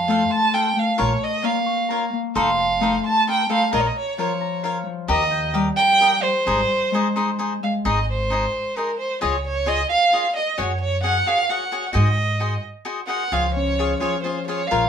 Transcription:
Already playing: upright bass F2, violin F5, harp A5 C6
0.08 harp A3, cavaquinho F4 A4 C5 F5
0.30 violin A5, harp C6
0.53 cavaquinho F4 A4 C5 F5, violin G5, harp A5
0.76 harp A3, violin F5
0.98 upright bass A#1, cavaquinho F4 A#4 C#5 F5, violin C#5, harp C#6
1.24 violin D#5
1.42 harp A#3, cavaquinho F4 A#4 C#5 F5, violin F5
1.66 harp C#6
1.89 cavaquinho F4 A#4 C#5 F5, harp A#5
2.13 harp A#3
2.35 upright bass F1, cavaquinho D#4 A4 C5 F5, violin F5, harp C6
2.58 harp A5
2.80 harp A3, cavaquinho D#4 A4 C5 F5
3.03 violin A5, harp C6
3.26 cavaquinho D#4 A4 C5 F5, harp A5
3.30 violin G5
3.49 harp A3, cavaquinho D#4 A4 C5 F5, violin F5
3.71 upright bass A#1, cavaquinho F4 A#4 C#5 F5, violin D#5, harp A#5
3.80 violin C#5
3.86 violin D#5
3.99 violin C#5
4.18 harp F3, cavaquinho F4 A#4 C#5 F5, violin C#5
4.41 harp A#5
4.63 cavaquinho F4 A#4 C#5 F5, harp F5
4.86 harp F3
5.08 upright bass D#2, cavaquinho G4 A#4 D#5 F5, violin D#5, harp A#5
5.31 harp G5
5.53 harp G3, cavaquinho G4 A#4 D#5 F5
5.76 violin G5, harp A#5
6.00 cavaquinho G4 A#4 D#5 F5, harp G5
6.23 harp G3, violin C5
6.45 upright bass G#1, cavaquinho D#4 G#4 C5 D#5, harp C6
6.91 harp G#3, cavaquinho D#4 G#4 C5 D#5
7.15 cavaquinho D#4 G#4 C5 D#5, harp C6
7.39 cavaquinho D#4 G#4 C5 D#5, harp G#5
7.63 harp G#3, violin F5
7.85 upright bass G#1, cavaquinho D#4 G#4 C5 D#5, violin D#5
8.10 violin C5
8.30 cavaquinho D#4 G#4 C5 D#5
8.76 cavaquinho D#4 G#4 C5 D#5, violin A#4
8.99 violin C5
9.21 upright bass C#2, cavaquinho F4 G#4 C#5 D#5, violin C#5
9.47 violin C#5
9.66 cavaquinho F4 G#4 C#5 D#5, violin D#5
9.89 violin F5
10.13 cavaquinho F4 G#4 C#5 D#5
10.36 violin D#5
10.58 upright bass F#2, cavaquinho F#4 G#4 C#5 F#5, violin C#5
10.80 violin C#5
11.03 cavaquinho F#4 G#4 C#5 F#5, violin F#5
11.26 cavaquinho F#4 G#4 C#5 F#5, violin F5
11.49 cavaquinho F#4 G#4 C#5 F#5, violin F#5
11.72 cavaquinho F#4 G#4 C#5 F#5
11.93 upright bass G#2, cavaquinho F#4 G#4 C5 D#5, violin D#5
12.40 cavaquinho F#4 G#4 C5 D#5
12.85 cavaquinho F#4 G#4 C5 D#5
13.07 cavaquinho F#4 G#4 C5 D#5, violin F#5
13.32 upright bass C#2, harp F3, cavaquinho F4 G#4 C#5 F5, violin F5
13.54 harp C#4, violin C#5
13.79 cavaquinho F4 G#4 C#5 F5, harp G#4
14.00 harp F3, cavaquinho F4 G#4 C#5 F5, violin C#5
14.23 harp C#4, cavaquinho F4 G#4 C#5 F5, violin C5
14.47 cavaquinho F4 G#4 C#5 F5, harp G#4, violin C#5
14.67 harp F3, cavaquinho F4 A#4, violin F5
14.71 upright bass A#1, cavaquinho C#5 F5

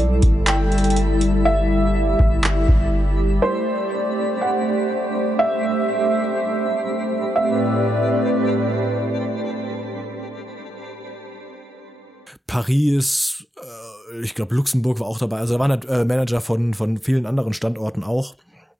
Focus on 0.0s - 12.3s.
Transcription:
Already playing: analog synth pad G3 E4 A4, synth texture A3 E4 B5
0.00 808-style bass B1
0.22 808-style bass G1, kick, closed hi-hat
0.47 felt piano G5, clap, closed hi-hat
0.72 closed hi-hat
0.78 closed hi-hat
0.84 closed hi-hat
0.90 closed hi-hat
0.96 closed hi-hat
1.21 closed hi-hat
1.45 analog synth pad G4, felt piano E5
2.19 808-style bass G1, kick
2.44 clap
2.68 808-style bass G1, kick
3.42 synth texture A2 G3 C4 D4, analog synth pad A3 C5 D5, felt piano C5
4.41 felt piano F#5
5.39 analog synth pad E5, felt piano E5
7.36 analog synth pad A2 A3 C4 G4 B4 D5, synth texture G3 C4 D4 A4 B4, felt piano E5

